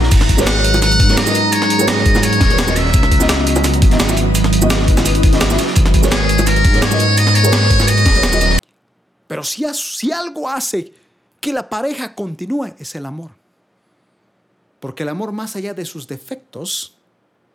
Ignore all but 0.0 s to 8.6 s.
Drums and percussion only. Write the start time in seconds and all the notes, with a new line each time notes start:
0.03 snare
0.11 kick, closed hi-hat, crash, shaker
0.21 snare, closed hi-hat
0.29 kick, closed hi-hat
0.38 snare, high bongo, shaker
0.47 snare, closed hi-hat, shaker
0.64 closed hi-hat
0.74 closed hi-hat, high bongo, shaker
0.82 snare, closed hi-hat, shaker
0.91 closed hi-hat
1.00 kick, closed hi-hat
1.09 snare, closed hi-hat
1.17 snare, closed hi-hat, open hi-hat, shaker
1.27 high bongo, shaker
1.35 closed hi-hat, shaker
1.52 closed hi-hat, shaker
1.62 snare, closed hi-hat
1.70 closed hi-hat
1.80 high bongo, shaker
1.88 snare, closed hi-hat, shaker
1.98 snare
2.05 kick, closed hi-hat
2.15 snare, high bongo, shaker
2.23 closed hi-hat, shaker
2.33 closed hi-hat
2.40 kick, snare, closed hi-hat
2.49 snare, closed hi-hat
2.59 snare, closed hi-hat, shaker
2.68 snare, high bongo, shaker
2.76 snare, closed hi-hat, shaker
2.86 snare
2.94 kick, closed hi-hat, shaker
3.03 snare, closed hi-hat
3.11 kick, closed hi-hat
3.20 snare, high bongo, shaker
3.29 snare, closed hi-hat, shaker
3.47 closed hi-hat
3.56 closed hi-hat, high bongo, shaker
3.64 snare, closed hi-hat, shaker
3.74 closed hi-hat
3.82 kick, closed hi-hat
3.91 snare, closed hi-hat
4.00 snare, closed hi-hat, open hi-hat, shaker
4.09 high bongo, shaker
4.17 closed hi-hat, shaker
4.35 closed hi-hat, shaker
4.44 snare, closed hi-hat
4.53 closed hi-hat
4.62 high bongo, shaker
4.70 snare, closed hi-hat, shaker
4.79 snare
4.88 kick, closed hi-hat
4.97 snare, closed hi-hat, high bongo, shaker
5.06 closed hi-hat, shaker
5.15 closed hi-hat
5.23 kick, closed hi-hat
5.33 snare, closed hi-hat
5.41 snare, closed hi-hat, shaker
5.50 snare, high bongo, shaker
5.59 snare, closed hi-hat, shaker
5.67 snare
5.76 kick, closed hi-hat, shaker
5.86 snare, closed hi-hat
5.94 kick, closed hi-hat
6.03 snare, high bongo, shaker
6.11 snare, closed hi-hat, shaker
6.29 closed hi-hat
6.38 closed hi-hat, high bongo, shaker
6.47 snare, closed hi-hat, shaker
6.56 closed hi-hat
6.64 kick, closed hi-hat
6.74 snare, closed hi-hat
6.82 snare, closed hi-hat, open hi-hat, shaker
6.91 high bongo, shaker
6.99 closed hi-hat, shaker
7.18 closed hi-hat, shaker
7.27 snare, closed hi-hat
7.35 closed hi-hat
7.44 high bongo, shaker
7.52 snare, closed hi-hat, shaker
7.63 snare
7.70 kick, closed hi-hat
7.80 snare, high bongo, shaker
7.87 closed hi-hat, shaker
7.97 closed hi-hat
8.05 kick, snare, closed hi-hat
8.15 snare, closed hi-hat
8.23 snare, closed hi-hat, shaker
8.33 snare, high bongo, shaker
8.41 snare, closed hi-hat, shaker
8.50 snare